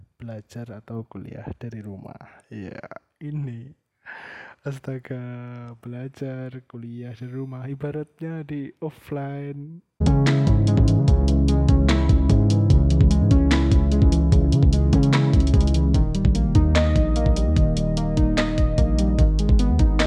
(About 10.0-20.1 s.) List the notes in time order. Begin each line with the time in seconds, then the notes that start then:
Already playing: C#3 E3 G#3
10.06 C#3 C#4, kick, closed hi-hat
10.27 E4, snare, clap, closed hi-hat
10.47 G#2, kick, closed hi-hat
10.67 G#3, closed hi-hat
10.77 G#2, kick
10.88 E3, closed hi-hat
10.98 C#3
11.08 C#2 C#3, kick, closed hi-hat
11.28 E3, closed hi-hat
11.48 G#3, closed hi-hat
11.69 C#2 C#4, kick, closed hi-hat
11.89 E4, snare, clap, closed hi-hat
12.09 C#2, kick, closed hi-hat
12.29 G#2 G#3, kick, closed hi-hat
12.50 E3, closed hi-hat
12.70 C#2 C#3, kick, closed hi-hat
12.90 E3, closed hi-hat
13.00 C#2, kick
13.10 G#3, closed hi-hat
13.21 G#2
13.31 C#2 C#4, kick, closed hi-hat
13.51 E4, snare, clap, closed hi-hat
13.71 C#2, kick, closed hi-hat
13.92 G#3, closed hi-hat
14.02 C#2, kick
14.12 E3, closed hi-hat
14.32 C#2 C#3, kick, closed hi-hat
14.52 C#3 E3, closed hi-hat
14.63 C#2, kick
14.73 G#3, closed hi-hat
14.93 C#3 C#4, kick, closed hi-hat, open hi-hat
15.03 closed hi-hat
15.13 E4, snare, clap, closed hi-hat
15.34 C#2, kick, closed hi-hat
15.40 closed hi-hat
15.47 closed hi-hat
15.54 C#2 G#3, kick, closed hi-hat
15.61 closed hi-hat
15.67 closed hi-hat
15.74 E3, closed hi-hat
15.94 D#1 D#3, kick, closed hi-hat
16.15 C#1 G3, closed hi-hat
16.25 A#1, kick
16.35 A#3, closed hi-hat
16.45 E1
16.55 D#2 D#4, kick, closed hi-hat
16.75 D#5, snare, clap, closed hi-hat
16.96 A#1, kick, closed hi-hat
17.16 A#3, closed hi-hat
17.26 A#1, kick
17.36 G3, closed hi-hat
17.46 D#2
17.57 D#1 D#3, kick, closed hi-hat
17.77 G3, closed hi-hat
17.97 A#3, closed hi-hat
18.17 D#1 D#4, kick, closed hi-hat
18.38 D#5, snare, clap, closed hi-hat
18.58 D#1, kick, closed hi-hat
18.78 A#1 A#3, kick, closed hi-hat
18.99 G3, closed hi-hat
19.19 G#1 D#3, kick, closed hi-hat
19.39 G#3, closed hi-hat
19.49 G#1, kick
19.59 B3, closed hi-hat
19.69 D#2
19.79 G#1 D#4, kick, closed hi-hat
20.00 D#5, snare, clap, closed hi-hat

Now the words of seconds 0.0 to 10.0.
belajar atau kuliah dari rumah. Ya, ini. Astaga belajar kuliah dari rumah. Ibaratnya di offline